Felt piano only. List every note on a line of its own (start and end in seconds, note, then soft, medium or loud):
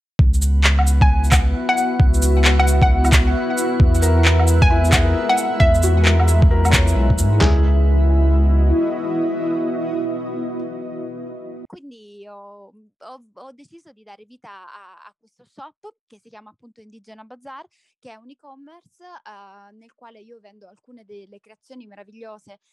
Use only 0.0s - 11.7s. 4.02 4.80 A#4 medium
4.70 5.48 E4 medium
4.90 5.59 G#4 medium
5.03 5.76 A#4 medium
5.83 6.61 F#4 medium
6.03 6.49 A#4 medium
6.51 7.29 A#4 medium
6.70 7.39 C#5 medium
7.41 10.54 G#4 medium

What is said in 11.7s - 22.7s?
quindi ho, ho, ho deciso di dare vita a, a, questo shop che si chiama appunto Indigena Bazar, che è un e-commerce uh, nel quale io vendo alcune delle creazioni meravigliose